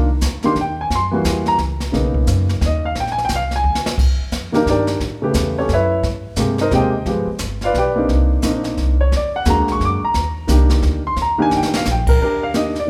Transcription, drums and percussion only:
0.21 kick, snare, hi-hat pedal
0.43 snare
0.56 kick, snare
0.90 brush sweep, kick, snare
1.25 kick, snare, hi-hat pedal
1.46 snare
1.58 kick, snare
1.80 snare
1.93 brush sweep, kick, snare
2.14 kick
2.27 kick, snare, hi-hat pedal
2.49 snare
2.61 kick, snare
2.95 brush sweep, kick, snare
3.07 snare
3.18 snare
3.29 kick, snare, hi-hat pedal
3.51 snare
3.75 snare
3.86 snare
3.98 brush sweep, kick, snare, crash
4.32 kick, snare, hi-hat pedal
4.54 snare
4.66 kick, snare
4.87 snare
5.00 brush sweep, kick, snare
5.34 kick, snare, hi-hat pedal
5.69 kick, snare
6.03 brush sweep, kick, snare
6.36 kick, snare, hi-hat pedal
6.58 snare
6.71 kick, snare
7.06 brush sweep, kick, snare
7.39 kick, snare, hi-hat pedal
7.61 snare
7.74 kick, snare
8.09 brush sweep, kick, snare
8.42 kick, snare, hi-hat pedal
8.64 snare
8.77 kick, snare
9.12 brush sweep, kick, snare
9.45 kick, snare, hi-hat pedal
9.68 snare
9.80 kick, snare
10.14 brush sweep, kick, snare
10.48 kick, snare, hi-hat pedal
10.70 snare
10.82 kick, snare
11.16 brush sweep, kick, snare
11.51 snare
11.63 snare
11.74 snare
11.85 snare, hi-hat pedal
12.07 kick, crash
12.20 brush sweep, kick
12.54 snare, hi-hat pedal
12.75 snare

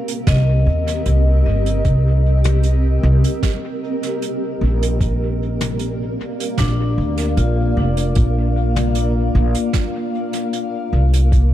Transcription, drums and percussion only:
0.08 closed hi-hat
0.27 kick, snare, closed hi-hat
0.88 closed hi-hat
1.06 closed hi-hat
1.66 closed hi-hat
1.85 kick, closed hi-hat
2.44 closed hi-hat, mid tom
2.63 closed hi-hat
3.24 closed hi-hat
3.43 kick, snare, closed hi-hat
4.03 closed hi-hat
4.22 closed hi-hat
4.83 closed hi-hat
5.01 kick, closed hi-hat
5.61 closed hi-hat, mid tom
5.79 closed hi-hat
6.40 closed hi-hat
6.58 kick, snare, closed hi-hat
7.18 closed hi-hat
7.37 closed hi-hat
7.97 closed hi-hat
8.15 kick, closed hi-hat
8.76 closed hi-hat, mid tom
8.95 closed hi-hat
9.55 closed hi-hat
9.73 kick, snare, closed hi-hat
10.33 closed hi-hat
10.53 closed hi-hat
11.13 closed hi-hat
11.32 kick, closed hi-hat

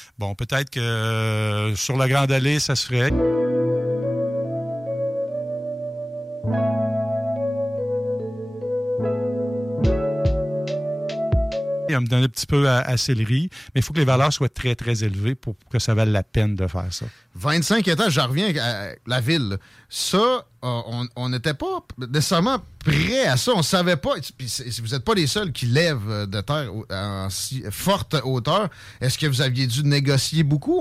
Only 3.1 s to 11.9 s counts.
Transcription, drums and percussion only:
9.84 kick, closed hi-hat
10.25 kick, closed hi-hat
10.67 closed hi-hat
11.09 closed hi-hat
11.32 kick
11.52 closed hi-hat

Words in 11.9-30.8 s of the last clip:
Il y en a un petit peu à, à Sillery. Mais il faut que les valeurs soient très, très élevées pour que ça vaille la peine de faire ça. 25 étages, je reviens à la ville. Ça, euh, on n'était pas nécessairement prêt à ça. On savait pas. Puis c'est- vous n'êtes pas les seuls qui lèvent de terre en si forte hauteur. Est-ce que vous aviez dû négocier beaucoup?